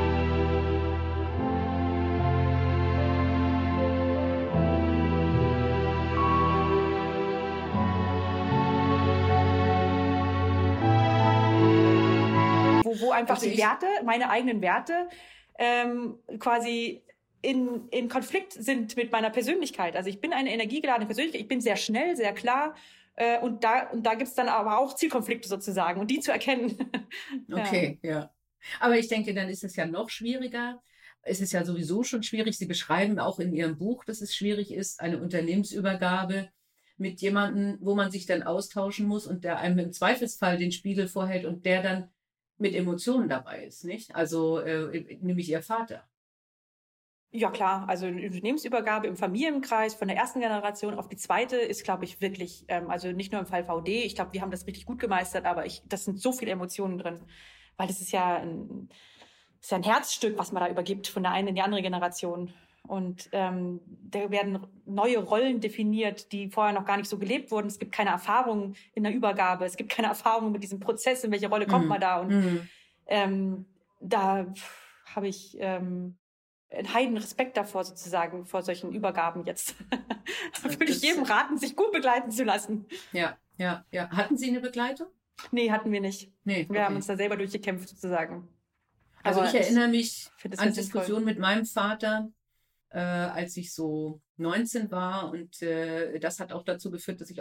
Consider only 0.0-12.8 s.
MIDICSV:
0, 0, Header, 1, 6, 480
1, 0, Start_track
1, 0, Tempo, 790514
1, 840, Time_signature, 4, 2, 24, 8
1, 3233, Tempo, 816327
1, 4193, Tempo, 769231
1, 7850, End_track
2, 0, Start_track
2, 0, Title_t, "Grand piano"
2, 0, Program_c, 0, 0
2, 0, Control_c, 0, 64, 127
2, 0, Note_on_c, 0, 40, 33
2, 0, Note_on_c, 0, 47, 25
2, 0, Note_on_c, 0, 76, 38
2, 0, Note_on_c, 0, 81, 47
2, 814, Note_off_c, 0, 40, 0
2, 816, Note_off_c, 0, 81, 0
2, 837, Note_on_c, 0, 41, 33
2, 838, Note_off_c, 0, 47, 0
2, 848, Note_on_c, 0, 79, 35
2, 851, Control_c, 0, 64, 0
2, 853, Note_off_c, 0, 76, 0
2, 941, Control_c, 0, 64, 127
2, 1303, Note_off_c, 0, 79, 0
2, 1321, Note_on_c, 0, 48, 24
2, 1325, Note_on_c, 0, 77, 44
2, 1784, Note_off_c, 0, 77, 0
2, 1807, Note_on_c, 0, 74, 49
2, 2259, Note_off_c, 0, 74, 0
2, 2289, Note_on_c, 0, 72, 36
2, 2507, Note_off_c, 0, 72, 0
2, 2521, Note_on_c, 0, 74, 45
2, 2730, Note_off_c, 0, 41, 0
2, 2740, Note_off_c, 0, 74, 0
2, 2754, Note_off_c, 0, 48, 0
2, 2756, Note_on_c, 0, 40, 40
2, 2758, Note_on_c, 0, 76, 42
2, 2767, Control_c, 0, 64, 0
2, 2852, Control_c, 0, 64, 127
2, 3232, Note_on_c, 0, 47, 28
2, 3705, Note_off_c, 0, 76, 0
2, 3730, Note_on_c, 0, 85, 57
2, 4655, Note_off_c, 0, 40, 0
2, 4657, Note_off_c, 0, 85, 0
2, 4679, Note_off_c, 0, 47, 0
2, 4680, Note_on_c, 0, 42, 40
2, 4687, Note_on_c, 0, 83, 48
2, 4690, Control_c, 0, 64, 0
2, 4786, Control_c, 0, 64, 127
2, 5140, Note_off_c, 0, 83, 0
2, 5158, Note_on_c, 0, 49, 29
2, 5164, Note_on_c, 0, 81, 60
2, 5619, Note_off_c, 0, 81, 0
2, 5647, Note_on_c, 0, 78, 58
2, 5870, Note_off_c, 0, 78, 0
2, 5893, Note_on_c, 0, 78, 52
2, 6570, Note_off_c, 0, 42, 0
2, 6574, Note_off_c, 0, 78, 0
2, 6593, Note_off_c, 0, 49, 0
2, 6593, Note_on_c, 0, 45, 42
2, 6599, Note_on_c, 0, 79, 60
2, 6607, Control_c, 0, 64, 0
2, 6709, Control_c, 0, 64, 127
2, 6820, Note_off_c, 0, 79, 0
2, 6839, Note_on_c, 0, 81, 61
2, 7082, Note_on_c, 0, 52, 33
2, 7529, Note_off_c, 0, 81, 0
2, 7558, Note_on_c, 0, 83, 68
2, 7778, Note_off_c, 0, 83, 0
2, 7793, Note_on_c, 0, 81, 61
2, 7850, Note_off_c, 0, 45, 0
2, 7850, Note_off_c, 0, 52, 0
2, 7850, Note_off_c, 0, 81, 0
2, 7850, End_track
3, 0, Start_track
3, 0, Title_t, "Violin section"
3, 0, Program_c, 1, 48
3, 0, Note_on_c, 1, 67, 36
3, 0, Note_on_c, 1, 71, 32
3, 813, Note_off_c, 1, 71, 0
3, 814, Note_off_c, 1, 67, 0
3, 840, Note_on_c, 1, 65, 33
3, 840, Note_on_c, 1, 69, 37
3, 2731, Note_off_c, 1, 69, 0
3, 2755, Note_off_c, 1, 65, 0
3, 2755, Note_on_c, 1, 67, 41
3, 2758, Note_on_c, 1, 71, 38
3, 4655, Note_off_c, 1, 67, 0
3, 4656, Note_off_c, 1, 71, 0
3, 4682, Note_on_c, 1, 66, 47
3, 4682, Note_on_c, 1, 69, 49
3, 6571, Note_off_c, 1, 66, 0
3, 6596, Note_off_c, 1, 69, 0
3, 6596, Note_on_c, 1, 64, 49
3, 6597, Note_on_c, 1, 76, 44
3, 7051, Note_off_c, 1, 76, 0
3, 7079, Note_on_c, 1, 73, 44
3, 7527, Note_off_c, 1, 64, 0
3, 7546, Note_off_c, 1, 73, 0
3, 7554, Note_on_c, 1, 73, 47
3, 7555, Note_on_c, 1, 66, 47
3, 7850, Note_off_c, 1, 66, 0
3, 7850, Note_off_c, 1, 73, 0
3, 7850, End_track
4, 0, Start_track
4, 0, Title_t, "Harp"
4, 0, Program_c, 2, 46
4, 0, Note_on_c, 2, 40, 32
4, 0, Note_on_c, 2, 47, 28
4, 0, Note_on_c, 2, 67, 26
4, 0, Note_on_c, 2, 71, 29
4, 0, Note_on_c, 2, 76, 28
4, 35, Note_on_c, 2, 59, 28
4, 187, Note_off_c, 2, 67, 0
4, 195, Note_on_c, 2, 67, 26
4, 350, Note_off_c, 2, 71, 0
4, 357, Note_on_c, 2, 71, 29
4, 507, Note_off_c, 2, 76, 0
4, 514, Note_on_c, 2, 76, 30
4, 670, Note_off_c, 2, 67, 0
4, 678, Note_on_c, 2, 67, 27
4, 842, Note_on_c, 2, 41, 31
4, 857, Note_off_c, 2, 76, 0
4, 859, Note_off_c, 2, 47, 0
4, 859, Note_off_c, 2, 67, 0
4, 859, Note_off_c, 2, 71, 0
4, 860, Note_off_c, 2, 40, 0
4, 860, Note_off_c, 2, 59, 0
4, 998, Note_on_c, 2, 57, 26
4, 1163, Note_on_c, 2, 65, 27
4, 1324, Note_on_c, 2, 69, 29
4, 1484, Note_on_c, 2, 72, 33
4, 1638, Note_off_c, 2, 65, 0
4, 1645, Note_on_c, 2, 65, 27
4, 1809, Note_on_c, 2, 48, 30
4, 1960, Note_off_c, 2, 57, 0
4, 1967, Note_on_c, 2, 57, 27
4, 2119, Note_off_c, 2, 65, 0
4, 2127, Note_on_c, 2, 65, 27
4, 2279, Note_off_c, 2, 69, 0
4, 2286, Note_on_c, 2, 69, 30
4, 2437, Note_off_c, 2, 72, 0
4, 2444, Note_on_c, 2, 72, 31
4, 2594, Note_off_c, 2, 65, 0
4, 2601, Note_on_c, 2, 65, 33
4, 2755, Note_on_c, 2, 40, 35
4, 2775, Note_off_c, 2, 41, 0
4, 2775, Note_off_c, 2, 48, 0
4, 2775, Note_off_c, 2, 57, 0
4, 2775, Note_off_c, 2, 65, 0
4, 2775, Note_off_c, 2, 69, 0
4, 2775, Note_off_c, 2, 72, 0
4, 2913, Note_on_c, 2, 59, 30
4, 3074, Note_on_c, 2, 67, 28
4, 3233, Note_on_c, 2, 71, 30
4, 3395, Note_on_c, 2, 76, 35
4, 3556, Note_off_c, 2, 67, 0
4, 3563, Note_on_c, 2, 67, 30
4, 3727, Note_on_c, 2, 47, 33
4, 3881, Note_off_c, 2, 59, 0
4, 3888, Note_on_c, 2, 59, 33
4, 4037, Note_off_c, 2, 67, 0
4, 4044, Note_on_c, 2, 67, 30
4, 4188, Note_off_c, 2, 71, 0
4, 4195, Note_on_c, 2, 71, 35
4, 4349, Note_off_c, 2, 76, 0
4, 4356, Note_on_c, 2, 76, 38
4, 4513, Note_off_c, 2, 67, 0
4, 4520, Note_on_c, 2, 67, 36
4, 4680, Note_on_c, 2, 42, 39
4, 4699, Note_off_c, 2, 40, 0
4, 4699, Note_off_c, 2, 47, 0
4, 4700, Note_off_c, 2, 59, 0
4, 4700, Note_off_c, 2, 71, 0
4, 4700, Note_off_c, 2, 76, 0
4, 4701, Note_off_c, 2, 67, 0
4, 4844, Note_on_c, 2, 57, 31
4, 5002, Note_on_c, 2, 66, 35
4, 5165, Note_on_c, 2, 69, 36
4, 5326, Note_on_c, 2, 73, 41
4, 5479, Note_off_c, 2, 66, 0
4, 5487, Note_on_c, 2, 66, 33
4, 5644, Note_on_c, 2, 49, 39
4, 5801, Note_off_c, 2, 57, 0
4, 5808, Note_on_c, 2, 57, 40
4, 5962, Note_off_c, 2, 66, 0
4, 5970, Note_on_c, 2, 66, 37
4, 6123, Note_off_c, 2, 69, 0
4, 6130, Note_on_c, 2, 69, 38
4, 6278, Note_off_c, 2, 73, 0
4, 6286, Note_on_c, 2, 73, 43
4, 6436, Note_off_c, 2, 66, 0
4, 6444, Note_on_c, 2, 66, 39
4, 6602, Note_on_c, 2, 45, 47
4, 6614, Note_off_c, 2, 42, 0
4, 6615, Note_off_c, 2, 49, 0
4, 6617, Note_off_c, 2, 66, 0
4, 6747, Note_off_c, 2, 57, 0
4, 6755, Note_on_c, 2, 57, 34
4, 6916, Note_on_c, 2, 64, 38
4, 7068, Note_off_c, 2, 69, 0
4, 7075, Note_on_c, 2, 69, 41
4, 7228, Note_off_c, 2, 73, 0
4, 7236, Note_on_c, 2, 73, 41
4, 7386, Note_off_c, 2, 64, 0
4, 7393, Note_on_c, 2, 64, 39
4, 7555, Note_on_c, 2, 52, 39
4, 7706, Note_off_c, 2, 57, 0
4, 7713, Note_on_c, 2, 57, 40
4, 7850, Note_off_c, 2, 45, 0
4, 7850, Note_off_c, 2, 52, 0
4, 7850, Note_off_c, 2, 57, 0
4, 7850, Note_off_c, 2, 64, 0
4, 7850, Note_off_c, 2, 69, 0
4, 7850, Note_off_c, 2, 73, 0
4, 7850, End_track
5, 0, Start_track
5, 0, Title_t, "Viola section"
5, 0, Program_c, 3, 48
5, 0, Note_on_c, 3, 55, 37
5, 0, Note_on_c, 3, 64, 36
5, 812, Note_off_c, 3, 55, 0
5, 812, Note_off_c, 3, 64, 0
5, 837, Note_on_c, 3, 57, 39
5, 838, Note_on_c, 3, 60, 36
5, 2730, Note_off_c, 3, 60, 0
5, 2752, Note_on_c, 3, 64, 39
5, 3209, Note_off_c, 3, 57, 0
5, 3233, Note_on_c, 3, 55, 45
5, 4653, Note_off_c, 3, 64, 0
5, 4680, Note_off_c, 3, 55, 0
5, 4680, Note_on_c, 3, 61, 45
5, 4681, Note_on_c, 3, 57, 45
5, 6570, Note_off_c, 3, 57, 0
5, 6570, Note_off_c, 3, 61, 0
5, 6597, Note_on_c, 3, 59, 49
5, 6600, Note_on_c, 3, 64, 47
5, 7051, Note_off_c, 3, 59, 0
5, 7053, Note_off_c, 3, 64, 0
5, 7074, Note_on_c, 3, 57, 50
5, 7074, Note_on_c, 3, 66, 50
5, 7306, Note_on_c, 3, 61, 51
5, 7313, Note_off_c, 3, 57, 0
5, 7539, Note_off_c, 3, 61, 0
5, 7546, Note_on_c, 3, 61, 50
5, 7546, Note_on_c, 3, 64, 46
5, 7551, Note_off_c, 3, 66, 0
5, 7850, Note_off_c, 3, 61, 0
5, 7850, Note_off_c, 3, 64, 0
5, 7850, End_track
6, 0, Start_track
6, 0, Title_t, "Cello section"
6, 0, Program_c, 4, 48
6, 0, Note_on_c, 4, 40, 32
6, 813, Note_off_c, 4, 40, 0
6, 840, Note_on_c, 4, 41, 35
6, 2731, Note_off_c, 4, 41, 0
6, 2757, Note_on_c, 4, 40, 39
6, 4678, Note_on_c, 4, 42, 42
6, 4681, Note_off_c, 4, 40, 0
6, 6591, Note_on_c, 4, 45, 49
6, 6594, Note_off_c, 4, 42, 0
6, 7850, Note_off_c, 4, 45, 0
6, 7850, End_track
0, 0, End_of_file